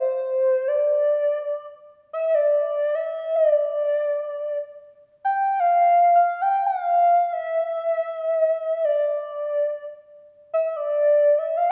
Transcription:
Already playing: C5
0.68 D5
2.13 E5
2.27 E5
2.34 D5
2.95 E5
3.36 D#5
3.51 D5
5.25 G5
5.60 F5
6.15 F5
6.41 G5
6.66 F5
7.32 E5
8.85 D5
10.54 E5
10.76 D5
11.38 E5
11.57 F5

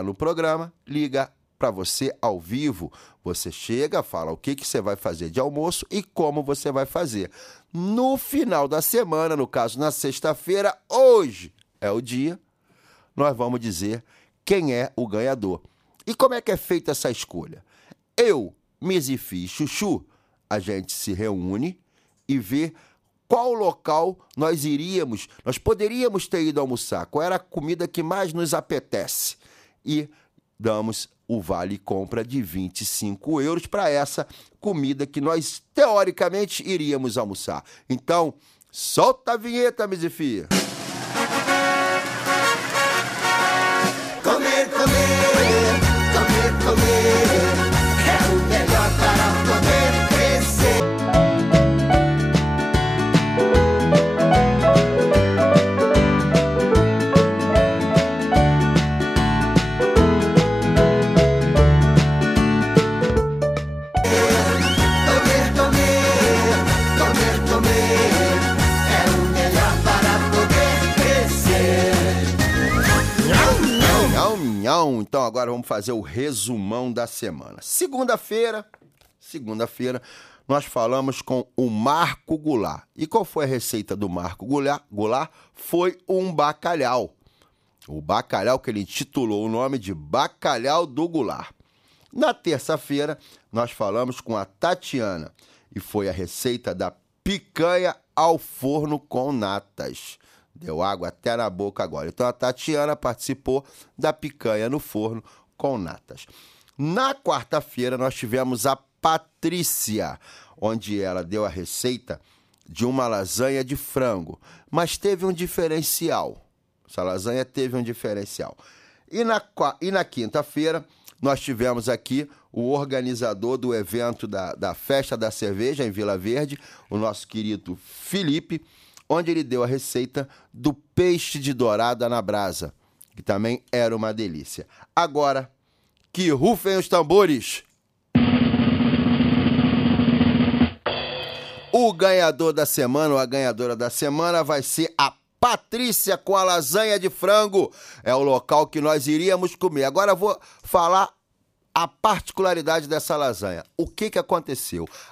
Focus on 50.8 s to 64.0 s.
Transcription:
Already playing: A1 E3 A3 C#4 E4 A4 C#5
50.98 A3 C#4 E4, closed hi-hat
51.08 F#5
51.13 B1 A2 E3 A3 C#4 E4 C#5 E5, kick, closed hi-hat
51.37 A3 C#4 E4, closed hi-hat
51.51 C#2 E3 A3 C#4 E4 E5, snare, closed hi-hat
51.55 C#5
51.78 A3 C#4 E4, closed hi-hat
51.90 D3 A3 D4 F#4 D5 F#5
51.94 D2, kick, closed hi-hat
52.17 A3 D4 F#4, closed hi-hat
52.33 D3 A3 D4 F#4, snare, closed hi-hat
52.58 A3 D4 F#4, closed hi-hat
52.74 A1 D3 A3 D4 F#4, kick, closed hi-hat
52.98 A3 D4 F#4, closed hi-hat
53.13 D3 A3 D4 F#4, snare, closed hi-hat
53.37 A3 D4 F#4 G4 B4, closed hi-hat
53.52 E2 B2 E3 G#3 B3 G#4 B4, kick, closed hi-hat
53.79 E3 G#3 B3 G#4, closed hi-hat
53.92 E3 G#3 B3 G#4 D5, snare, closed hi-hat
53.97 B4
54.17 E3 G#3 B3 G#4 E5, closed hi-hat
54.22 C#5
54.31 E2 B2 E3 G#3 B3 G#4 F#5, kick
54.35 B1 B4, closed hi-hat
54.59 E3 G#3 B3 G#4 E5, closed hi-hat
54.68 C#5
54.73 E3 G#3 B3 G#4, snare, closed hi-hat
54.91 C#5
54.97 E3 G#3 B3 G#4 B4
55.01 G#4, closed hi-hat
55.11 G2 D3 G3 B3 D4 G4 D5
55.15 G2 B4, kick, closed hi-hat
55.37 G3 B3 D4 G4 E5, closed hi-hat
55.42 C#5
55.52 G3 B3 D4 D5
55.56 G4 B4, snare, closed hi-hat
55.77 G3 B3 D4 G4 C#5, closed hi-hat
55.82 A4
55.90 G2 D3 G3 D5
55.95 D2 B3 D4 G4 B4, kick, closed hi-hat
56.19 G3 B3 D4 G4, closed hi-hat
56.31 G3 B3 E5, snare, closed hi-hat
56.35 D4 G4 B4
56.56 B3 D4 G4 B4, closed hi-hat
56.60 G3 G4
56.71 A2 E3 A4, closed hi-hat
56.75 A2 A3 C#4 E4 A4, kick
57.00 A3 C#4 A4, closed hi-hat
57.13 G2 E3 A3 C#4 A4 C#5, snare, closed hi-hat
57.18 A4
57.39 A3 C#4 A4, closed hi-hat
57.50 D#5 E5
57.55 F#2 A2 E3 A3 C#4 A4 C#5, kick, closed hi-hat
57.80 A3 C#4 A4, closed hi-hat
57.91 E3 E5
57.95 E2 A3 C#4 A4 C#5, snare, closed hi-hat
58.19 A3 C#4 A4, closed hi-hat
58.32 D3 A3 D4 F#5
58.36 D2 F#4 D5, kick, closed hi-hat
58.60 A3 D4 F#4, closed hi-hat
58.75 D3 A3 D4 F#4, snare, closed hi-hat
59.00 A3 D4 F#4, closed hi-hat
59.16 A1 D3 A3 D4 F#4, kick, closed hi-hat
59.41 A3 D4 F#4, closed hi-hat
59.55 D3 A3 D4 F#4, snare, closed hi-hat
59.80 A3 D4 F#4 G4 B4, closed hi-hat
59.95 E2 B2 E3 G#3 B3 E4 G#4 A4, kick, closed hi-hat
60.20 E3 G#3 B3 G#4, closed hi-hat
60.35 A1 E3 G#3 B3 G#4 B4, snare, closed hi-hat
60.40 G#4
60.62 E3 G#3 B3 G#4, closed hi-hat
60.75 B1 E2 B2 E3 G#3 B3 G#4 B4 E5, kick, closed hi-hat
61.02 E3 G#3 B3 G#4, closed hi-hat
61.15 C#2 E3 G#3 B3 G#4 B4 E5, snare, closed hi-hat
61.41 E3 G#3 B3 G#4, closed hi-hat
61.55 D2 D3 A3 D4 F#4 A4 D5, kick, closed hi-hat
61.81 A3 D4 F#4, closed hi-hat
61.96 D3 A3 D4 F#4, snare, closed hi-hat
62.21 A3 D4 F#4, closed hi-hat
62.36 A1 D3 A3 D4 F#4, kick, closed hi-hat
62.61 A3 D4 F#4, closed hi-hat
62.75 D3 A3 D4 F#4 A4, snare, closed hi-hat
63.01 A3 D4 F#4 B4, snare
63.10 floor tom
63.16 D2 A4, kick, closed hi-hat
63.42 D5, closed hi-hat
63.57 cross-stick, closed hi-hat
63.95 A1 F#5, kick, closed hi-hat

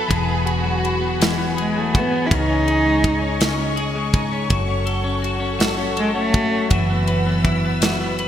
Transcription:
Already playing: F#3 B3 E4 B4 B5
0.08 E1 E3 G#4 F#5 G#5, kick, ride
0.29 B3
0.46 F#4 G#4, ride
0.64 F#3
0.84 F#4, ride
1.01 B3
1.20 E3, snare, ride
1.38 B3
1.57 G#3 G#4, ride
1.74 F#3
1.78 A3
1.94 F#4, kick, ride
1.98 B3
2.11 B3
2.26 E4
2.30 C#2 C#3 D#4 D#5 C#6, kick, ride
2.49 C#4
2.67 G#4, ride
2.86 G#3
3.04 D#4, kick, ride
3.21 C#4
3.41 C#3, snare, ride
3.59 C#4
3.76 G#4, ride
3.95 G#3
4.13 D#4, kick, ride
4.32 C#4
4.49 F#1 F#3 A4 C#5 F#5, kick, ride
4.69 C#4
4.86 A4, ride
5.04 C#4
5.22 F#4, ride
5.40 C#4
5.59 F#3, snare, ride
5.78 C#4
5.97 G#3 A4, ride
6.15 A3 C#4
6.34 F#4, kick, ride
6.51 C#4
6.70 F#1 E3 F#3 B4 E5 E6, kick, ride
6.90 B3
7.07 B4, ride
7.26 B3
7.45 E4, kick, ride
7.64 B3
7.82 F#3, snare, ride
8.00 B3
8.19 B4, ride

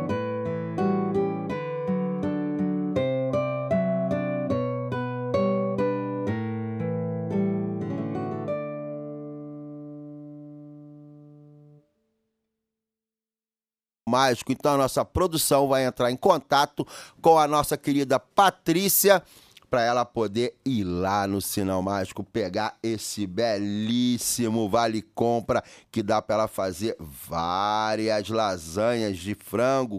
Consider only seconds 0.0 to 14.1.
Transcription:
Already playing: D3
0.09 A2 B4
0.45 E3
0.78 G3 F#4
1.14 C#4 G4
1.50 D3 B4
1.87 F#3
2.23 D4 A4
2.59 F#3
2.96 C3 C5
3.33 C4 D5
3.71 F#3 E5
4.11 D4 D5
4.50 B2 C#5
4.92 B3 B4
5.34 G3 C#5
5.78 D4 B4
6.27 A2 A#4
6.80 E3
7.30 G3 A4
7.81 D3
7.90 C#4
7.98 A3
8.15 F#4
8.31 A4
8.48 D5

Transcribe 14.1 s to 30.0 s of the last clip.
mágico. Então, a nossa produção vai entrar em contato com a nossa querida Patrícia para ela poder ir lá no Sinal Mágico pegar esse belíssimo vale compra que dá para ela fazer várias lasanhas de frango